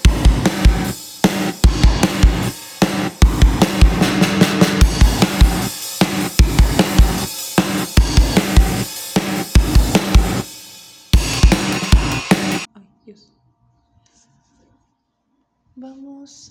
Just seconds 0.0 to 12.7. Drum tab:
CC |----------------|x---------------|----------------|x---------------|
HH |o---o---o---o---|----o---o---o---|o---o-----------|--o-o-o-o-o---o-|
SD |----o-------o---|----o-------o---|----o---o-o-o-o-|----o-------o---|
BD |o-o---o---------|o-o---o---------|o-o---o---------|o-o---o---------|

CC |----------------|x---------------|----------------|x-x-x-x-x-x-x-x-|
HH |o-o-o-o-o-o-o-o-|--o-o-o-o-o---o-|o-o---o---------|----------------|
SD |----o-------o---|----o-------o---|----o-----------|----o--o----o---|
BD |o-o---o---------|o-o---o---------|o-o---o---------|o--o----o-------|